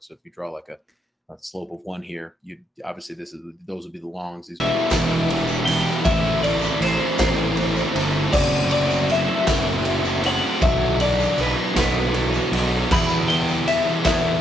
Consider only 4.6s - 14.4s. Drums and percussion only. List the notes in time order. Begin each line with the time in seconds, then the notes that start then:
4.90 kick, snare, ride, tambourine
5.30 ride
5.48 tambourine
5.67 ride
6.05 kick, ride, tambourine
6.24 tambourine
6.44 ride
6.61 tambourine
6.82 ride
7.18 kick, snare, ride, tambourine
7.57 ride
7.77 tambourine
7.96 ride
8.33 kick, crash, tambourine
8.52 tambourine
8.71 ride
8.90 tambourine
9.10 ride
9.47 kick, snare, ride, tambourine
9.85 ride
10.05 tambourine
10.24 ride
10.61 kick, ride, tambourine
10.81 tambourine
11.00 ride, tambourine
11.20 tambourine
11.38 ride, tambourine
11.76 kick, snare, ride, tambourine
11.96 tambourine
12.14 ride
12.34 tambourine
12.53 ride
12.91 kick, tambourine, crash
13.10 tambourine
13.30 ride
13.49 tambourine
13.68 ride
14.05 kick, snare, ride, tambourine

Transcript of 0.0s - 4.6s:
So if you draw like a, a slope of one here, you obviously this is those would be the longs, these